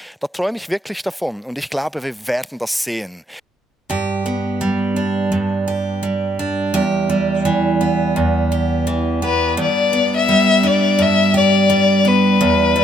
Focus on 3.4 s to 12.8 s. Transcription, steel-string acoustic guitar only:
3.90 5.31 G2 medium
3.90 5.67 G4 soft
4.26 7.09 B3 soft
4.61 6.02 G3 medium
4.96 6.38 D4 soft
5.32 6.73 G2 medium
5.68 6.74 G4 soft
6.03 7.10 G3 medium
6.39 6.83 D4 soft
6.74 8.15 E2 medium
6.74 8.51 G4 medium
7.10 9.93 G3 soft
7.45 8.86 E3 medium
7.81 9.22 B3 soft
8.16 9.57 E2 medium
8.52 11.34 G4 medium
8.87 9.66 E3 medium
9.22 9.93 B3 soft
9.57 10.97 G2 medium
9.93 12.04 B3 soft
10.29 11.69 G3 medium
10.63 12.49 D4 soft
10.99 12.40 G2 medium
11.34 12.83 G4 medium
11.70 12.76 G3 medium
12.05 12.75 B3 soft
12.41 12.83 E2 medium
12.76 12.83 G3 soft

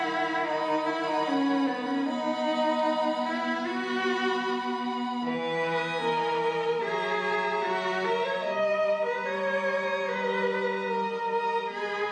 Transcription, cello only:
0.00 0.48 E4 medium
0.46 0.87 D#4 loud
0.86 1.09 E4 medium
1.07 1.29 D#4 medium
1.27 1.69 C#4 loud
1.67 1.87 B3 loud
1.87 2.08 C#4 medium
2.06 3.28 D#4 loud
3.26 3.67 E4 medium
3.66 4.85 F#4 loud
5.23 5.98 B4 medium
6.02 6.83 A#4 medium
6.82 7.65 G#4 medium
7.63 8.06 F#4 loud
8.04 8.27 A#4 medium
8.25 8.43 C#5 medium
8.44 9.04 D#5 loud
9.06 9.27 B4 medium
9.25 10.10 C#5 medium
10.09 10.92 B4 medium
10.90 11.71 A#4 medium
11.71 12.12 G#4 medium

